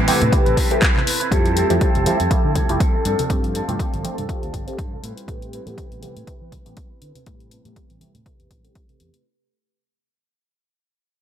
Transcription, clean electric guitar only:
0.07 G3 C4 E4 B4
0.21 C4 E4 B4
0.46 C4 E4 B4
0.57 G3 C4 E4 B4
0.82 G3 C4 E4 B4
0.95 C4 E4 B4
1.20 C4 E4 B4
1.31 G3 C4 E4 A4
1.56 G3 C4 E4 A4
1.81 G3 C4 E4 A4
2.05 G3 C4 E4 A4
2.19 C4 E4 A4
2.44 C4 E4 A4
2.55 G3 C4 E4 A4
2.79 G3 C4 E4 A4
2.93 C4 E4 A4
3.05 F3 C4 D4 A4
3.54 F3 C4 D4 A4
3.79 F3 C4 D4 A4
4.03 F3 C4 D4 A4
4.17 C4 D4 A4
4.42 C4 D4 A4
4.53 F3 C4 D4 A4
4.78 F3 C4 D4 A4
4.91 C4 D4 A4
5.02 G3 C4 E4 B4
5.52 G3 C4 E4 B4
5.78 C4 E4 B4
6.02 G3 C4 E4 B4
6.15 C4 E4 B4
6.40 C4 E4 B4
6.51 G3 C4 E4 B4
6.76 G3 C4 E4 B4
6.90 C4 E4 B4
7.15 C4 E4 B4
7.26 G3 C4 E4
7.51 G3 C4 E4 B4
7.76 G3
8.00 G3 C4 E4 B4
8.14 C4 E4 B4
8.39 C4 E4 B4
8.50 G3 C4 B4
8.75 G3 C4
8.92 C4
9.15 C4 E4

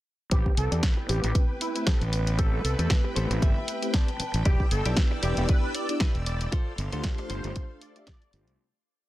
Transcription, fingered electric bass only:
0.32 A1
0.57 C2
0.72 E2
1.09 A1
1.24 A1
2.01 A1
2.64 C2
2.79 E2
3.16 A1
3.30 A1
3.42 G1
4.20 muted fingered electric bass stroke
4.34 A1
4.46 E1
4.71 G1
4.85 B1
5.23 E1
5.37 E1
6.15 E1
6.78 G1
6.93 D2
7.30 G1
7.44 G1
8.33 G1
8.48 C2

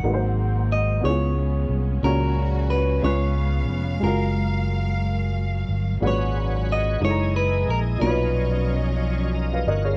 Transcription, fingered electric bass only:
0.04 G#1
1.04 C#2
1.69 C2
2.03 C#2
3.03 C#2
3.70 F1
4.03 F#1
5.69 G1
6.02 G#1
7.01 F#1
7.68 A#1
8.01 B1
9.67 G1

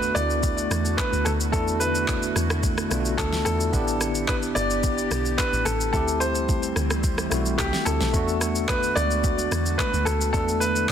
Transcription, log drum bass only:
Already playing: E2
0.16 D2
0.71 E2
1.13 D2
1.26 D2
1.53 E2
2.36 E2
2.91 B1
3.19 D2
3.46 E2
3.73 A1
4.56 G1
5.11 B1
5.53 A1
5.66 A1
5.94 D2
6.76 D2
7.31 B1
7.59 C2
7.86 D2
8.01 B1
8.14 E2
8.97 D2
9.52 E2
9.93 D2
10.07 D2
10.34 E2

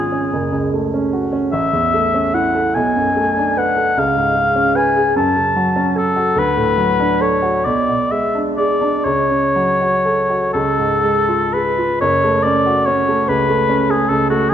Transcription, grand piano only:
Already playing: G#1 G#2 B3 C#4 F4
0.12 C#4
0.33 F#1
0.52 C#2
0.73 A3
0.94 C#4
1.13 F#4
1.32 C#4
1.53 A1
1.73 E2
1.94 A3
2.14 C#4
2.34 E4
2.55 A4
2.76 B1
2.96 F#2
3.16 A3
3.37 D4
3.57 B4
3.77 A4
3.97 C#2
4.16 G#2
4.36 G#3
4.56 C#4
4.75 B4
4.96 G#4
5.16 F#2
5.36 C#3
5.56 F#3
5.76 C#4
5.96 A4
6.16 F#4
6.36 D2
6.57 A2
6.78 F#3
7.00 D4
7.21 A4
7.42 F#4
7.66 B1
7.88 B2
8.12 G#3
8.35 D4
8.58 G#4
8.81 D4
9.06 C#2
9.31 C#3
9.56 F#3
9.81 F#4
10.05 A4
10.30 F#4
10.55 C#2
10.79 G#2
11.03 G#3
11.29 F4
11.54 G#4
11.78 F4
12.01 F#1
12.24 A3
12.45 C#4
12.66 F#4
12.87 C#4
13.08 A3
13.29 C#2
13.49 A3
13.69 C#4
13.90 A3
14.10 C#2
14.31 A3

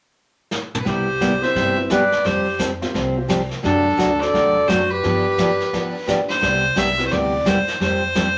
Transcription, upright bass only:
0.86 C2
1.55 G1
2.25 F2
2.94 C2
3.64 F#2
3.99 D2
4.34 E2
4.69 F#2
5.04 G2
6.43 C2
6.77 C2
7.11 D2
7.46 E2
7.81 F2

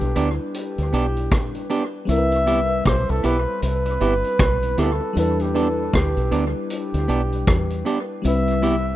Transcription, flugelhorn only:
Already playing: G4
0.56 G4
2.10 E5
2.87 C5
3.10 A4
3.26 B4
3.64 B4
4.80 A4
5.18 A4
5.42 G4
5.57 A4
5.96 G4
6.73 G4
8.27 E5

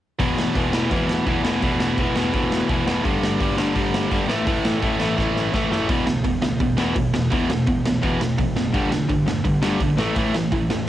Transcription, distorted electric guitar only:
0.19 E2 B2 E3
0.54 E2 B2 E3
0.71 E2 B2 E3
0.90 E2 B2 E3
1.25 E2 B2 E3
1.43 E2 B2 E3
1.62 E2 B2 E3
1.98 E2 B2 E3
2.15 E2 B2 E3
2.33 E2 B2 E3
2.69 E2 B2 E3
2.86 E2 B2 E3
3.05 G2 D3 G3
3.40 G2 D3 G3
3.58 G2 D3 G3
3.74 G2 D3 G3
4.11 G2 D3 G3
4.27 A2 E3 A3
4.46 A2 E3 A3
4.81 A2 E3 A3
4.98 A2 E3 A3
5.16 A2 E3 A3
5.52 A2 E3 A3
5.71 A2 E3 A3
5.89 E2 B2 E3
6.06 E2 B2
6.24 E2 B2
6.42 E2 B2
6.60 E2 B2
6.77 E2 B2 E3
6.95 E2 B2
7.13 E2 B2
7.30 E2 B2 E3
7.50 E2 B2
7.67 E2 B2
7.86 E2 B2
8.03 E2 B2 E3
8.22 E2 B2
8.38 E2 B2
8.57 E2 B2
8.74 G2 D3 G3
8.92 G2 D3
9.09 G2 D3
9.28 G2 D3
9.44 G2 D3
9.63 G2 D3 G3
9.82 G2 D3
9.99 A2 E3 A3
10.18 A2 E3 A3
10.34 A2 E3
10.52 A2 E3
10.70 A2 E3

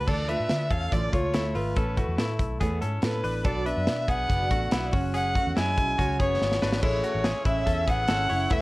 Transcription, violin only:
0.08 D5
0.29 E5
0.71 F5
0.92 D5
1.13 C#5
1.55 B4
3.03 B4
3.45 D5
3.66 E5
4.08 F#5
5.15 F#5
5.58 G#5
6.21 C#5
6.84 C#5
7.47 E5
7.89 F#5
8.52 E5

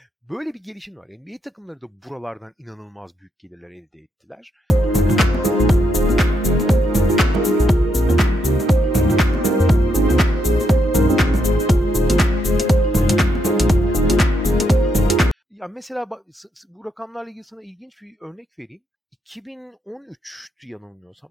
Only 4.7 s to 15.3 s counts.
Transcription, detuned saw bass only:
4.95 F1
5.60 A#1
5.69 F1
5.95 D#1
6.09 G#1
6.45 F1
6.94 F1
7.59 A#1
7.69 C2
7.95 A#1
8.09 D#2
8.44 C2
8.95 C2
9.60 F2
9.69 A#1
9.95 G#1
10.10 C#2
10.45 A#1
10.95 A#1
11.19 A#1
11.35 A#1
11.44 G#1
11.69 F1
11.95 D#1
12.10 G#1
12.45 F1
12.95 F1
13.60 A#1
13.70 F1
13.95 D#1
14.10 G#1
14.45 F1
14.95 F1

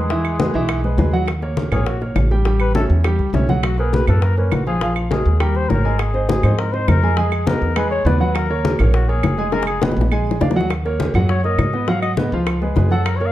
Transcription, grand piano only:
0.11 E3 E4 E5
0.40 G#3 G#4 B4
0.54 E3 E4 E5
0.84 G#3 G#4 B4
0.99 G#3 G#4 B4
1.13 F#3 F#4 F#5
1.42 A#3 A#4 C#5
1.72 A#3 A#4 C#5
2.01 A#3 A#4 C#5
2.31 G3 G4 G5
2.46 G3 G4 G5
2.76 C#4 C#5 E5
3.05 G3 G4 G5
3.35 C#4 C#5 E5
3.49 F#3 F#4 F#5
3.79 A#3 A#4 B4
4.08 A#3 A#4 B4
4.38 A#3 A#4 B4
4.67 F3 F4 F5
4.82 F3 F4 F5
5.11 G#3 G#4 A#4
5.40 G3 G4 G5
5.70 A#3 A#4 C#5
5.85 G#3 G#4 G#5
6.14 C4 C5 D#5
6.43 C4 C5 D#5
6.73 C4 C5 D#5
7.03 G#3 G#4 G#5
7.18 G#3 G#4 G#5
7.47 B3 B4 D#5
7.77 G#3 G#4 G#5
8.06 B3 B4 D5
8.20 F#3 F#4 F#5
8.50 A#3 A#4 C#5
8.80 A#3 A#4 C#5
9.09 A#3 A#4 C#5
9.38 G#3 G#4 G#5
9.53 G#3 G#4 G#5
9.83 B3 B4 D#5
10.12 G#3 G#4 G#5
10.41 D4 D5 F5
10.56 F#3 F#4 F#5
10.85 A#3 A#4 C#5
11.15 F#3 F#4 F#5
11.45 A#3 A#4 C#5
11.74 B3 B4 D#5
11.88 F#3 F#4 F#5
12.18 B3 B4 D#5
12.33 F3 F4 F5
12.62 G#3 G#4 B4
12.77 G#3 G#4 B4
12.91 F#3 F#4 F#5
13.21 A#3 A#4 C#5

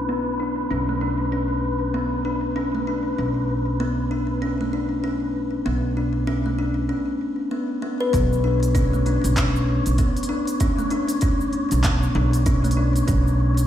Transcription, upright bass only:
Already playing: B1
0.71 B1
3.19 B1
5.66 B1
8.14 B1
9.24 B1
9.87 B1
11.72 B1
12.15 B1
13.09 B1

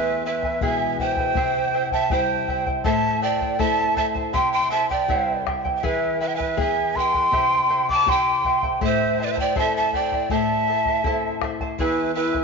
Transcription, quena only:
Already playing: E5
0.26 E5
0.63 G#5
0.99 G5
1.93 A5
2.12 G5
2.85 A5
3.23 G5
3.60 A5
3.97 A5
4.34 C6
4.53 C6
4.71 A5
4.90 G5
5.76 G5
5.84 E5
6.21 E5
6.28 G5
6.36 E5
6.60 G#5
6.96 C6
7.90 D6
8.09 C6
8.84 E5
9.21 D5 E5
9.31 E5
9.39 G5
9.58 A5
9.76 A5
9.95 G5
10.31 A5
11.79 E4
12.16 E4

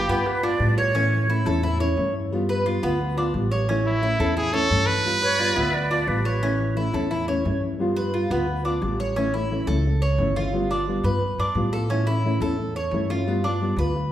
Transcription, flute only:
Already playing: G4
0.27 B4
0.44 D5
0.78 C#5
5.22 C#5
5.39 D5
5.56 E5
5.74 D5
6.08 B4

